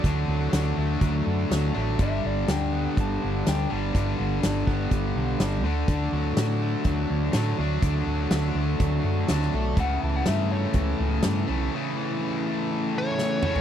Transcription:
<<
  \new Staff \with { instrumentName = "Electric slide guitar" } { \time 4/4 \key d \major \tempo 4 = 123 r1 | e''8 d''8 g''4 a''4 g''8 r8 | r1 | r1 |
r1 | fis''8 a''16 fis''16 e''8 cis''4 r4. | r1 | }
  \new Staff \with { instrumentName = "Lead electric guitar" } { \time 4/4 \key d \major r1 | r1 | r1 | r1 |
r1 | r1 | r2 r8 cis''4. | }
  \new Staff \with { instrumentName = "Distorted electric guitar" } { \clef bass \time 4/4 \key d \major <d a d'>2.~ <d a d'>8 <d a d'>8 | <g, d g>2.~ <g, d g>8 <g, d g>8 | <g, d g>2.~ <g, d g>8 <d a d'>8~ | <d a d'>2. <d a d'>8 <d a d'>8~ |
<d a d'>2. <d a d'>8 r8 | <a, e a>2.~ <a, e a>8 <a, e a>8 | <a, e a>2.~ <a, e a>8 <a, e a>8 | }
  \new Staff \with { instrumentName = "Overdriven electric guitar" } { \clef bass \time 4/4 \key d \major <d fis d'>8 fis8 d8 a8 fis8 d8 fis8 d'8 | g,8 d8 d8 b8 g8 d8 g8 d'8 | g,8 d8 d8 b8 g8 d8 g8 d8 | d8 fis8 d8 a8 fis8 d8 fis8 d'8 |
d8 fis8 d8 a8 fis8 d8 fis8 d'8 | cis8 e8 cis8 a8 e8 cis8 e8 cis'8 | cis8 e8 cis8 a8 e8 cis8 e8 cis'8 | }
  \new Staff \with { instrumentName = "Fingered electric bass" } { \clef bass \time 4/4 \key d \major d,8 d,8 d,8 d,8 d,8 fis,8 d,8 a,,8 | g,,8 g,,8 d,4 g,,8 g,,8 d,8 g,,8 | g,,8 g,,8 g,,8 g,,8 g,,8 b,,8 g,,8 d,8 | d,8 d,8 a,4 d,8 d,8 a,8 d,8 |
d,8 d,8 d,8 d,8 d,8 fis,8 d,8 b,,8 | cis,8 cis,8 g,4 cis,8 cis,8 g,8 b,,8 | r1 | }
  \new DrumStaff \with { instrumentName = "Drums" } \drummode { \time 4/4 <hh bd>4 <hh sn>4 <hh bd>4 <hh sn>4 | <hh bd>4 <hh sn>4 <hh bd>4 <hh sn>4 | <hh bd>4 <hh sn>8 bd8 <hh bd>4 <hh sn>4 | <hh bd>4 <hh sn>4 <hh bd>4 <hh sn>4 |
<hh bd>4 <hh sn>4 <hh bd>4 <hh sn>16 sn8. | <hh bd>4 <hh sn>4 <hh bd>4 <hh sn>4 | r4 r4 r4 sn8 toml16 tomfh16 | }
>>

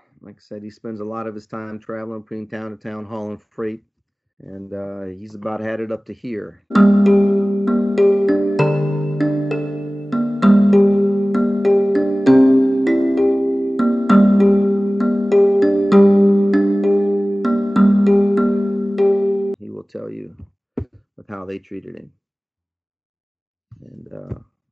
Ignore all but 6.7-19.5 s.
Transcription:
<<
  \new Staff \with { instrumentName = "Kalimba" } { \time 3/4 \key g \minor \tempo 4 = 98 bes8 g'4 bes8 g'8 d'8 | a'4 d'8 a'4 bes8 | bes8 g'4 bes8 g'8 d'8 | g'4 e'8 g'4 bes8 |
bes8 g'4 bes8 g'8 d'8 | g'4 d'8 g'4 bes8 | bes8 g'8 bes4 g'4 | }
  \new Staff \with { instrumentName = "Kalimba" } { \clef bass \time 3/4 \key g \minor g2 r4 | d2 r4 | g2 r4 | c'2 r4 |
g2 r4 | g2 r4 | g2 r4 | }
>>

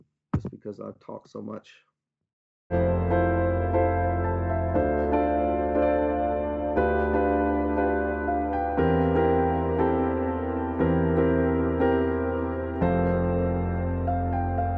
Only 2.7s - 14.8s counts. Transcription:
<<
  \new Staff \with { instrumentName = "Grand piano" } { \time 4/4 \key f \major \tempo 4 = 119 << { r2. a''8 e''8~ | e''8 r2. r8 | r2. f''8 g''8~ | g''8 r2. r8 |
r1 | r2 r8 f''8 g''8 f''8 | } \\ { <e' f' a' c''>8 r16 <e' f' a' c''>4 r16 <e' f' a' c''>4.~ <e' f' a' c''>16 r16 | <d' f' a' c''>8. <d' f' a' d''>4 r16 <d' f' a' c'' d''>4.~ <d' f' a' c'' d''>16 r16 | <d' f' g' b'>8. <d' f' g' b'>4 r16 <d' f' g' b'>4.~ <d' f' g' b'>16 r16 | <c' e' g' bes'>8. <c' e' g' bes'>4 r16 <c' e' g' a'>4.~ <c' e' g' a'>16 r16 |
<c' e' g' bes'>8. <c' e' g' bes'>4 r16 <c' e' g' bes'>4.~ <c' e' g' bes'>16 r16 | <c' f' a' c''>4.~ <c' f' a' c''>16 r2 r16 | } >> }
  \new Staff \with { instrumentName = "Grand piano" } { \clef bass \time 4/4 \key f \major <f,, f,>2.~ <f,, f,>8 r8 | <d, d>1 | <d, d>1 | <e, e>1 |
<e, e>1 | <f,, f,>1 | }
>>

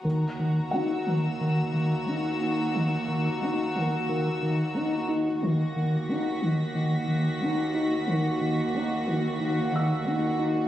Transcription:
<<
  \new Staff \with { instrumentName = "Violin section" } { \time 4/4 \key ees \phrygian \tempo 4 = 90 << { r4 fes'''2.~ | fes'''2.~ fes'''8 r8 | r4 ces''''2.~ | ces''''2.~ ces''''8 r8 | } \\ { bes''1~ | bes''2.~ bes''8 r8 | bes'''1~ | bes'''2.~ bes'''8 r8 | } >> }
  \new Staff \with { instrumentName = "Felt piano" } { \time 4/4 \key ees \phrygian r4 <ges' ges''>2. | r1 | r1 | r2 r8 fes'''4. | }
  \new Staff \with { instrumentName = "Violin section" } { \time 4/4 \key ees \phrygian ges'1~ | ges'1 | ges'1~ | ges'1 | }
  \new Staff \with { instrumentName = "Analog synth bass" } { \clef bass \time 4/4 \key ees \phrygian ees8 ees8 ees'8 ees8 ees8 ees8 ees'8 ees'8 | ees8 ees8 ees'8 ees8 ees8 ees8 ees'8 ees'8 | ees8 ees8 ees'8 ees8 ees8 ees8 ees'8 ees'8 | ees8 ees8 ees'8 ees8 ees8 ees8 ees'8 ees'8 | }
  \new Staff \with { instrumentName = "Cello section" } { \clef bass \time 4/4 \key ees \phrygian ees,1~ | ees,1 | ees,1~ | ees,1 | }
  \new Staff \with { instrumentName = "Double bass section" } { \clef bass \time 4/4 \key ees \phrygian ees,4 r2. | r1 | ees,4 r2. | r1 | }
>>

